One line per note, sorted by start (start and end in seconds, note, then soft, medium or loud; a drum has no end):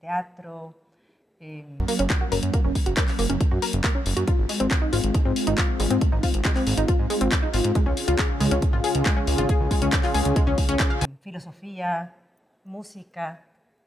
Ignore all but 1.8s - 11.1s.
1.80 4.24 F#3 medium
1.80 4.24 A#3 medium
1.80 4.24 C#4 medium
1.88 1.92 A#3 medium
1.88 open hi-hat loud
1.99 2.07 F#1 medium
1.99 2.05 C#4 medium
1.99 closed hi-hat medium
2.10 kick loud
2.10 clap loud
2.10 closed hi-hat medium
2.21 2.27 F#4 medium
2.32 2.39 F#1 loud
2.32 2.36 A#4 medium
2.32 open hi-hat loud
2.43 2.50 F#2 medium
2.43 closed hi-hat medium
2.53 2.57 A#3 medium
2.53 kick loud
2.53 closed hi-hat medium
2.64 2.72 F#1 medium
2.64 2.70 C#4 medium
2.75 kick medium
2.75 open hi-hat loud
2.86 2.94 F#1 medium
2.86 2.92 F#4 medium
2.86 closed hi-hat medium
2.97 3.01 A#4 medium
2.97 kick loud
2.97 clap loud
2.97 closed hi-hat medium
3.08 clap soft
3.08 open hi-hat medium
3.19 3.26 F#1 medium
3.19 3.23 A#3 medium
3.19 open hi-hat loud
3.30 3.37 F#1 medium
3.30 3.35 C#4 medium
3.30 closed hi-hat medium
3.41 kick loud
3.41 closed hi-hat medium
3.51 3.59 F#2 medium
3.51 3.57 F#4 medium
3.62 3.66 A#4 medium
3.62 open hi-hat loud
3.73 3.81 F#1 medium
3.73 closed hi-hat medium
3.84 3.88 A#3 medium
3.84 kick loud
3.84 clap loud
3.84 closed hi-hat medium
3.95 4.01 C#4 medium
4.06 4.13 F#1 loud
4.06 open hi-hat loud
4.17 4.24 F#2 medium
4.17 4.22 F#4 medium
4.17 closed hi-hat medium
4.27 7.72 G#3 medium
4.27 7.72 C4 medium
4.27 4.31 F4 medium
4.27 11.05 F4 medium
4.27 kick loud
4.27 closed hi-hat medium
4.38 4.46 G#1 medium
4.49 4.53 G#3 medium
4.49 open hi-hat loud
4.60 4.68 G#1 medium
4.60 4.66 C4 medium
4.60 closed hi-hat medium
4.71 kick loud
4.71 clap loud
4.71 closed hi-hat medium
4.82 4.88 D#4 medium
4.93 5.00 G#1 loud
4.93 4.97 F4 medium
4.93 open hi-hat loud
5.04 5.11 G#1 medium
5.04 closed hi-hat medium
5.14 5.18 G#3 medium
5.14 kick loud
5.14 closed hi-hat medium
5.25 5.33 G#2 medium
5.25 5.31 C4 medium
5.36 open hi-hat loud
5.47 5.54 G#1 medium
5.47 5.53 D#4 medium
5.47 closed hi-hat medium
5.58 5.62 F4 medium
5.58 kick loud
5.58 clap loud
5.58 closed hi-hat medium
5.80 5.87 G#1 loud
5.80 5.84 G#3 medium
5.80 open hi-hat loud
5.90 5.98 G#2 medium
5.90 5.96 C4 medium
5.90 closed hi-hat medium
6.01 kick loud
6.01 closed hi-hat medium
6.12 6.20 G#1 medium
6.12 6.18 D#4 medium
6.23 6.27 F4 medium
6.23 kick medium
6.23 open hi-hat loud
6.34 6.41 G#1 medium
6.34 closed hi-hat medium
6.45 6.49 G#3 medium
6.45 kick loud
6.45 clap loud
6.45 closed hi-hat medium
6.56 6.62 C4 medium
6.56 clap soft
6.56 open hi-hat medium
6.67 6.74 G#1 medium
6.67 open hi-hat loud
6.77 6.85 G#1 medium
6.77 6.83 D#4 medium
6.77 closed hi-hat medium
6.88 6.92 F4 medium
6.88 kick loud
6.88 closed hi-hat medium
6.99 7.07 G#2 medium
7.10 7.14 G#3 medium
7.10 open hi-hat loud
7.21 7.28 G#1 medium
7.21 7.27 C4 medium
7.21 closed hi-hat medium
7.32 kick loud
7.32 clap loud
7.32 closed hi-hat medium
7.43 7.49 D#4 medium
7.54 7.61 G#1 loud
7.54 7.57 F4 medium
7.54 open hi-hat loud
7.64 7.72 G#2 medium
7.64 closed hi-hat medium
7.75 11.05 C#3 medium
7.75 7.79 G#3 medium
7.75 11.05 C#4 medium
7.75 11.05 G#4 medium
7.75 kick loud
7.75 closed hi-hat medium
7.86 7.94 C#2 medium
7.86 7.92 C#4 medium
7.97 open hi-hat loud
8.08 8.15 C#2 medium
8.08 8.14 F4 medium
8.08 closed hi-hat medium
8.19 8.23 G#4 medium
8.19 kick loud
8.19 clap loud
8.19 closed hi-hat medium
8.40 8.48 C#2 medium
8.40 8.44 G#3 medium
8.40 open hi-hat loud
8.51 8.59 C#2 medium
8.51 8.57 C#4 medium
8.51 closed hi-hat medium
8.62 kick loud
8.62 closed hi-hat medium
8.73 8.81 G#1 medium
8.73 8.79 F4 medium
8.84 8.88 G#4 medium
8.84 open hi-hat loud
8.95 9.02 C#2 medium
8.95 closed hi-hat medium
9.06 9.10 G#3 medium
9.06 kick loud
9.06 clap loud
9.06 closed hi-hat medium
9.17 9.22 C#4 medium
9.27 9.35 C#2 loud
9.27 open hi-hat loud
9.38 9.46 G#1 medium
9.38 9.44 F4 medium
9.38 closed hi-hat medium
9.49 9.53 G#4 medium
9.49 kick loud
9.49 closed hi-hat medium
9.60 9.68 C#2 medium
9.71 9.75 G#3 medium
9.71 kick medium
9.71 open hi-hat loud
9.82 9.89 C#2 medium
9.82 9.88 C#4 medium
9.82 closed hi-hat medium
9.93 kick loud
9.93 clap loud
9.93 closed hi-hat medium
10.04 10.09 F4 medium
10.04 clap soft
10.04 open hi-hat medium
10.14 10.22 C#2 medium
10.14 10.18 G#4 medium
10.14 open hi-hat loud
10.25 10.33 C#2 medium
10.25 closed hi-hat medium
10.36 10.40 G#3 medium
10.36 kick loud
10.36 closed hi-hat medium
10.47 10.54 C#2 medium
10.47 10.53 C#4 medium
10.58 kick medium
10.58 open hi-hat loud
10.69 10.76 C#2 medium
10.69 10.75 C#4 loud
10.69 closed hi-hat medium
10.80 10.82 G#4 medium
10.80 kick loud
10.80 clap loud
10.80 closed hi-hat medium
10.90 10.93 F5 medium
11.01 11.05 C#2 loud
11.01 11.05 G#5 medium
11.01 open hi-hat loud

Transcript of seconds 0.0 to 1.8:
teatro, eh,